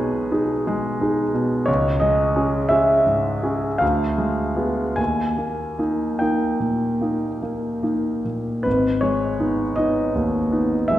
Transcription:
Already playing: B1 G#3 D#4 G#4 B4 C#5
0.00 B2
0.32 D#4 G#4
0.67 G#3
1.01 D#4 G#4
1.34 B2
1.66 C#2 C#5
2.00 G#3 D#5
2.36 C#4 G#4
2.69 C#4 G#4 E5
3.06 G#2
3.43 C#4 G#4
3.78 D2 F5
4.18 G#3
4.56 B3 G#4
4.96 D#2 G#5
5.38 A#3
5.79 A#3 D#4
6.19 A#3 D#4 G5
6.60 A#2
7.01 A#3 D#4
7.42 A#3
7.83 A#3 D#4
8.25 A#2
8.63 G#1 B4
9.01 G#3 C#5
9.40 B3 D#4
9.76 B3 D#4 D#5
10.15 D#2
10.52 B3 D#4
10.88 G#3 E5

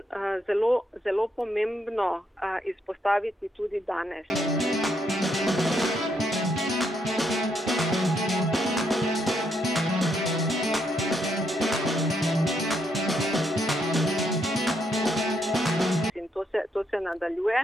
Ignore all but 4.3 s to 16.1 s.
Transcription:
Already playing: D4 F#4 G4 E5
4.35 E3, closed hi-hat, tambourine
4.48 tambourine
4.60 B3, closed hi-hat
4.72 A3, tambourine
4.85 clap, closed hi-hat, tambourine
4.97 tambourine
5.09 G3, closed hi-hat
5.22 snare, tambourine
5.33 G3, closed hi-hat, tambourine
5.46 snare, tambourine
5.58 E3, snare, closed hi-hat
5.65 snare, closed hi-hat
5.71 G3, snare, closed hi-hat, tambourine
5.77 snare, closed hi-hat
5.83 A3, snare, clap, closed hi-hat, tambourine
5.95 E4, tambourine
6.20 A3, tambourine
6.32 F#3 A3 F#4 G#4 E5, closed hi-hat, tambourine
6.45 closed hi-hat, tambourine
6.57 C#4, closed hi-hat
6.69 B3, tambourine
6.82 clap, closed hi-hat, tambourine
6.94 tambourine
7.06 A3, closed hi-hat
7.18 snare, tambourine
7.30 A3, closed hi-hat, tambourine
7.43 tambourine
7.55 closed hi-hat
7.67 B3, snare, tambourine
7.80 E3, clap, closed hi-hat, tambourine
7.92 F#3, snare, tambourine
8.05 closed hi-hat
8.17 A3, tambourine
8.28 F#3, closed hi-hat, tambourine
8.42 tambourine
8.53 C#4, snare, closed hi-hat
8.66 B3, tambourine
8.78 clap, closed hi-hat, tambourine
8.90 snare, closed hi-hat, tambourine
9.02 A3
9.15 closed hi-hat, tambourine
9.26 A3, snare, closed hi-hat, tambourine
9.40 tambourine
9.51 closed hi-hat
9.64 B3, tambourine
9.76 E3, clap, closed hi-hat, tambourine
9.89 F#3, tambourine
10.01 D4 F#4 G4, snare, closed hi-hat
10.13 G3, tambourine
10.25 E3, closed hi-hat, tambourine
10.38 closed hi-hat, tambourine
10.50 B3, closed hi-hat
10.63 A3, tambourine
10.75 clap, closed hi-hat, tambourine
10.88 tambourine
10.99 G3, closed hi-hat
11.11 snare, tambourine
11.23 G3, closed hi-hat, tambourine
11.37 tambourine
11.48 closed hi-hat
11.61 A3, snare, tambourine
11.73 D3, clap, closed hi-hat, tambourine
11.86 E3, snare, tambourine
11.98 closed hi-hat
12.10 G3, tambourine
12.22 E3, closed hi-hat, tambourine
12.35 tambourine
12.47 B3, closed hi-hat
12.59 A3, tambourine
12.71 clap, closed hi-hat, tambourine
12.84 tambourine
12.95 G3, closed hi-hat
13.08 snare, tambourine
13.20 G3, closed hi-hat, tambourine
13.33 snare, tambourine
13.44 closed hi-hat
13.58 A3, tambourine
13.69 D3, clap, closed hi-hat, tambourine
13.82 E3, tambourine
13.93 snare, closed hi-hat
14.07 G3, tambourine
14.18 F#3 A3 G#4 E5, closed hi-hat, tambourine
14.32 closed hi-hat, tambourine
14.43 C#4, closed hi-hat
14.56 B3, tambourine
14.68 clap, closed hi-hat, tambourine
14.81 tambourine
14.92 A3, closed hi-hat
15.05 snare, tambourine
15.17 A3, closed hi-hat, tambourine
15.30 tambourine
15.42 closed hi-hat
15.54 B3, snare, tambourine
15.66 E3, clap, closed hi-hat, tambourine
15.79 F#3, snare, tambourine
15.91 closed hi-hat
16.04 A3, tambourine

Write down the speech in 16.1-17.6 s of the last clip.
in to se, to se nadaljuje.